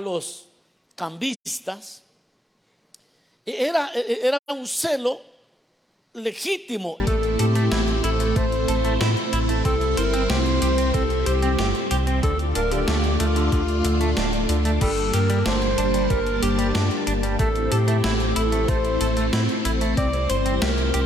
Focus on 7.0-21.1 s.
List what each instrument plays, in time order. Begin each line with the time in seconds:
7.07 analog synth bass A1, string machine A3 C4 E4 C5, clean electric guitar A3, alto saxophone A4, kick, closed hi-hat
7.23 closed hi-hat
7.39 analog synth bass A2, alto saxophone G4, clean electric guitar A4, closed hi-hat
7.55 clean electric guitar A3, closed hi-hat
7.72 analog synth bass A1, clean electric guitar E4, snare, closed hi-hat
7.88 closed hi-hat
8.04 analog synth bass A1, clean electric guitar E4, alto saxophone A4, closed hi-hat
8.20 clean electric guitar A3, closed hi-hat
8.36 analog synth bass A1, clean electric guitar A3, alto saxophone C5, kick, closed hi-hat
8.52 closed hi-hat
8.68 analog synth bass A1, clean electric guitar A4, closed hi-hat
8.84 clean electric guitar A3, closed hi-hat
9.00 analog synth bass A2, clean electric guitar E4, snare, closed hi-hat
9.17 closed hi-hat
9.33 analog synth bass A1, clean electric guitar E4, closed hi-hat
9.49 clean electric guitar A3, closed hi-hat
9.65 analog synth bass C2, string machine G3, clean electric guitar C4, alto saxophone A4, kick, closed hi-hat
9.81 closed hi-hat
9.97 analog synth bass G1, alto saxophone A#4, clean electric guitar C5, closed hi-hat
10.13 clean electric guitar C4, closed hi-hat
10.30 analog synth bass C2, clean electric guitar G4, alto saxophone C5, snare, closed hi-hat
10.46 closed hi-hat
10.62 analog synth bass C2, clean electric guitar G4, closed hi-hat
10.78 clean electric guitar C4, closed hi-hat
10.94 analog synth bass C2, clean electric guitar C4, alto saxophone A4, kick, closed hi-hat
11.10 closed hi-hat
11.26 analog synth bass C2, alto saxophone G4, clean electric guitar C5, closed hi-hat
11.42 clean electric guitar C4, closed hi-hat
11.59 analog synth bass G1, clean electric guitar G4, snare, closed hi-hat
11.75 closed hi-hat
11.91 analog synth bass C2, clean electric guitar G4, closed hi-hat
12.07 clean electric guitar C4, closed hi-hat
12.23 analog synth bass D2, clean electric guitar D3, string machine A3 D4 F4 D5, alto saxophone A4, kick, closed hi-hat
12.39 closed hi-hat
12.55 analog synth bass D1, clean electric guitar D4, alto saxophone A#4, closed hi-hat
12.71 clean electric guitar D3, alto saxophone G4, closed hi-hat
12.88 analog synth bass D2, clean electric guitar A3, snare, closed hi-hat
13.04 closed hi-hat
13.20 analog synth bass D2, clean electric guitar A3, alto saxophone F4, closed hi-hat
13.36 clean electric guitar D3, closed hi-hat
13.52 analog synth bass D2, clean electric guitar D3, kick, closed hi-hat
13.68 closed hi-hat
13.84 analog synth bass D2, clean electric guitar D3, closed hi-hat
14.01 clean electric guitar A3, closed hi-hat
14.17 analog synth bass D1, clean electric guitar D4, snare, closed hi-hat
14.33 closed hi-hat
14.49 analog synth bass D2, clean electric guitar D3, closed hi-hat
14.65 clean electric guitar A3, closed hi-hat
14.81 analog synth bass G1, clean electric guitar G3, string machine G3 A#3 A5, alto saxophone A4, kick, closed hi-hat, crash
14.98 closed hi-hat
15.13 analog synth bass G2, clean electric guitar G4, alto saxophone A#4, closed hi-hat
15.30 clean electric guitar G3, closed hi-hat
15.46 analog synth bass G1, clean electric guitar D4, alto saxophone C5, snare, closed hi-hat
15.62 closed hi-hat
15.78 analog synth bass G1, clean electric guitar D4, closed hi-hat
15.94 clean electric guitar G3, closed hi-hat
16.10 analog synth bass G1, clean electric guitar G3, alto saxophone A#4, kick, closed hi-hat
16.27 closed hi-hat
16.42 analog synth bass G1, clean electric guitar G4, alto saxophone G4, closed hi-hat
16.58 clean electric guitar G3, closed hi-hat
16.75 analog synth bass G2, clean electric guitar D4, snare, closed hi-hat
16.91 closed hi-hat
17.07 analog synth bass G1, clean electric guitar D4, closed hi-hat
17.23 clean electric guitar G3, closed hi-hat
17.39 analog synth bass A1, clean electric guitar A3, string machine A3 C4 E4 C5, alto saxophone A4, kick, closed hi-hat
17.56 closed hi-hat
17.71 analog synth bass A2, alto saxophone G4, clean electric guitar A4, closed hi-hat
17.88 clean electric guitar A3, closed hi-hat
18.04 analog synth bass A1, clean electric guitar E4, snare, closed hi-hat
18.20 closed hi-hat
18.36 analog synth bass A1, clean electric guitar E4, alto saxophone A4, closed hi-hat
18.52 clean electric guitar A3, closed hi-hat
18.68 analog synth bass A1, clean electric guitar A3, alto saxophone C5, kick, closed hi-hat
18.85 closed hi-hat
19.01 analog synth bass A1, clean electric guitar A4, closed hi-hat
19.17 clean electric guitar A3, closed hi-hat
19.33 analog synth bass A2, clean electric guitar E4, snare, closed hi-hat
19.49 closed hi-hat
19.65 analog synth bass A1, clean electric guitar E4, closed hi-hat
19.81 clean electric guitar A3, closed hi-hat
19.97 analog synth bass C2, string machine G3 E4, clean electric guitar C4, alto saxophone D5, kick, closed hi-hat
20.13 closed hi-hat
20.30 analog synth bass G1, clean electric guitar C5, alto saxophone C5, closed hi-hat
20.46 clean electric guitar C4, closed hi-hat
20.62 analog synth bass C2, clean electric guitar G4, alto saxophone A#4, snare, closed hi-hat
20.78 closed hi-hat
20.94 analog synth bass C2, clean electric guitar G4, closed hi-hat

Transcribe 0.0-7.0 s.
los cambistas, era, era un celo legítimo